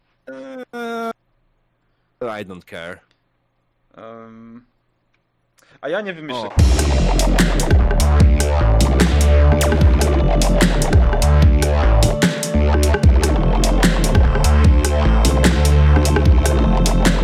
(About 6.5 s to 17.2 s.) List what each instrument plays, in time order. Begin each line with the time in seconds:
6.59 wobble bass D2, ambient pad D3 A3 A4 D5, kick, crash
6.79 cross-stick, closed hi-hat
6.99 wobble bass F1
7.19 open hi-hat
7.40 snare, clap
7.60 closed hi-hat
7.71 kick, cross-stick
7.80 detuned saw bass D#1
7.91 cross-stick
8.00 detuned saw bass D2, closed hi-hat
8.20 wobble bass D2, kick
8.40 cross-stick, closed hi-hat
8.60 detuned saw bass A1
8.81 wobble bass C2, open hi-hat
9.01 cross-stick, snare, clap
9.12 detuned saw bass D2
9.21 closed hi-hat
9.52 wobble bass D2, cross-stick
9.61 closed hi-hat, zap
9.72 wobble bass D2, cross-stick
9.81 wobble bass D2, kick
10.01 cross-stick, closed hi-hat
10.21 wobble bass F1
10.42 open hi-hat
10.62 snare, clap
10.82 closed hi-hat
10.93 kick, cross-stick
11.02 detuned saw bass D#1
11.13 cross-stick
11.22 detuned saw bass D2, closed hi-hat
11.42 wobble bass D2, kick
11.62 cross-stick, closed hi-hat
11.83 detuned saw bass A1
12.03 wobble bass D#1, open hi-hat
12.23 cross-stick, snare, clap
12.43 closed hi-hat
12.54 wobble bass D2
12.74 cross-stick
12.83 closed hi-hat
12.94 cross-stick
13.03 wobble bass D2, ambient pad C5, kick
13.23 cross-stick, closed hi-hat
13.44 wobble bass F1
13.64 open hi-hat
13.84 snare, clap
14.04 closed hi-hat
14.15 kick, cross-stick
14.24 detuned saw bass D#1
14.35 cross-stick
14.44 detuned saw bass D2, closed hi-hat
14.64 wobble bass D2, kick
14.85 cross-stick, closed hi-hat
15.05 detuned saw bass A1
15.25 wobble bass C2, open hi-hat
15.45 cross-stick, snare, clap
15.56 detuned saw bass D2
15.65 closed hi-hat
15.96 wobble bass D2, cross-stick
16.05 closed hi-hat
16.16 wobble bass D2, cross-stick
16.25 wobble bass D2, kick
16.46 cross-stick, closed hi-hat
16.66 wobble bass F1
16.86 open hi-hat
17.06 snare, clap